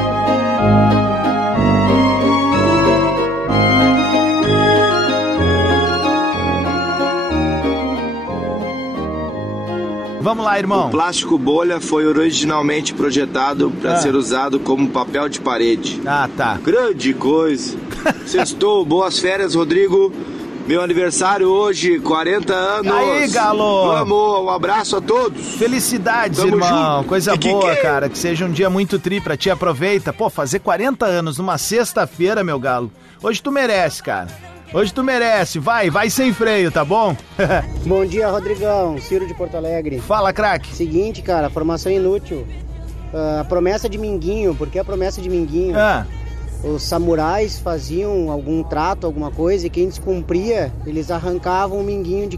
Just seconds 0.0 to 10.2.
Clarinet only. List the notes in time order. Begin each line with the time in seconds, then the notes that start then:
Already playing: D#5
0.27 C5
0.59 F5
0.91 D#5
1.25 F5
1.56 E5
1.88 D#5
2.52 C#5
2.85 C5
3.17 A#4
3.48 F5
4.13 D#5
5.08 C5
5.40 C#5
5.70 F5
6.03 G#5
6.33 G#5
6.65 F5
6.99 C#5
7.63 D#5
7.97 G5
8.27 C5
8.96 D#5
9.30 C5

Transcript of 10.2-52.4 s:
Vamos lá, irmão. O plástico bolha foi originalmente projetado para Ah. ser usado como papel de parede. Ah, tá. Grande coisa. Sextou, boas férias, Rodrigo. Meu aniversário hoje, 40 anos. Aí, galo. Vamos, um abraço a todos. Felicidades, Tamo irmão. junto. Coisa Que que boa, que é? cara. Que seja um dia muito tri pra ti. Aproveita. Pô, fazer 40 anos numa sexta-feira, meu galo. Hoje tu merece, cara. Hoje tu merece. Vai, vai sem freio, tá bom? Bom dia, Rodrigão. Ciro de Porto Alegre. Fala, craque. Seguinte, cara, formação inútil. Ah, a promessa de Minguinho. Por que a promessa de Minguinho? Ah. Os samurais faziam algum trato, alguma coisa, e quem descumpria, eles arrancavam o minguinho de